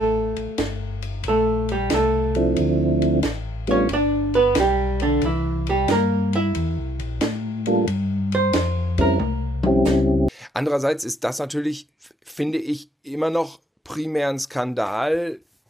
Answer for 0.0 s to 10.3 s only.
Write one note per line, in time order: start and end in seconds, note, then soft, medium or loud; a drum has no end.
0.00 0.34 A1 medium
0.00 1.01 A3 medium
0.00 1.01 A4 medium
0.36 0.48 A1 soft
0.36 ride soft
0.58 1.23 G1 medium
0.58 snare medium
0.58 hi-hat pedal soft
0.58 ride medium
1.02 ride soft
1.24 1.89 A#1 medium
1.24 ride medium
1.28 1.71 A3 medium
1.28 1.70 A4 medium
1.69 1.92 G3 medium
1.69 1.92 G4 medium
1.69 ride soft
1.90 2.56 C2 medium
1.90 snare medium
1.90 hi-hat pedal medium
1.90 ride medium
1.94 3.00 A3 medium
1.94 3.00 A4 medium
2.35 3.20 F3 medium
2.35 3.20 A3 medium
2.35 3.20 C4 medium
2.35 3.20 D4 medium
2.35 3.20 E4 medium
2.35 ride soft
2.56 3.22 D2 medium
2.56 ride medium
3.02 ride soft
3.23 3.88 A1 medium
3.23 snare medium
3.23 hi-hat pedal soft
3.23 ride medium
3.67 3.88 G3 medium
3.67 3.88 A3 medium
3.67 3.88 B3 medium
3.67 3.88 D4 medium
3.67 3.88 F4 medium
3.67 3.91 C#5 medium
3.67 ride soft
3.71 3.91 C#4 medium
3.89 4.54 G1 medium
3.89 ride medium
3.93 4.36 D4 medium
3.93 4.35 D5 medium
4.34 4.56 B3 medium
4.34 4.56 B4 medium
4.34 ride soft
4.55 5.21 B1 medium
4.55 snare medium
4.55 hi-hat pedal medium
4.55 ride medium
4.60 5.02 G3 medium
4.60 5.02 G4 medium
5.00 5.23 D3 medium
5.00 5.23 D4 medium
5.00 ride soft
5.22 5.87 C2 medium
5.22 5.67 E3 soft
5.22 5.67 E4 medium
5.22 ride medium
5.67 5.89 G3 medium
5.67 5.89 G4 medium
5.67 ride soft
5.88 6.53 G2 medium
5.88 6.34 A#3 medium
5.88 6.34 A#4 medium
5.88 snare medium
5.88 hi-hat pedal medium
5.88 ride medium
6.33 7.85 E4 medium
6.33 7.84 E5 medium
6.33 ride soft
6.55 6.77 E2 medium
6.55 ride medium
6.77 6.99 C2 medium
6.99 7.20 A#1 medium
6.99 ride soft
7.21 7.86 A2 medium
7.21 snare medium
7.21 hi-hat pedal medium
7.21 ride medium
7.66 7.86 G3 medium
7.66 7.86 A#3 medium
7.66 7.86 D4 medium
7.66 7.86 F4 medium
7.66 7.86 A4 medium
7.66 ride soft
7.88 8.52 G2 medium
7.88 ride medium
8.32 8.96 C5 medium
8.32 ride soft
8.53 9.18 F2 medium
8.53 snare medium
8.53 hi-hat pedal medium
8.53 ride medium
8.98 9.18 G3 medium
8.98 9.18 C4 medium
8.98 9.18 C#4 medium
8.98 9.18 E4 medium
8.98 9.18 A#4 medium
8.98 9.62 A#4 medium
8.98 kick medium
8.98 ride soft
9.20 9.84 C2 medium
9.20 high tom soft
9.63 10.29 G3 medium
9.63 10.29 C4 medium
9.63 10.29 C#4 medium
9.63 10.29 E4 medium
9.63 10.29 G4 medium
9.63 mid tom medium
9.85 10.29 C#2 medium
9.85 snare medium
9.85 hi-hat pedal medium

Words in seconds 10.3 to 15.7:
andererseits ist das natürlich, finde ich, immer noch primär ein Skandal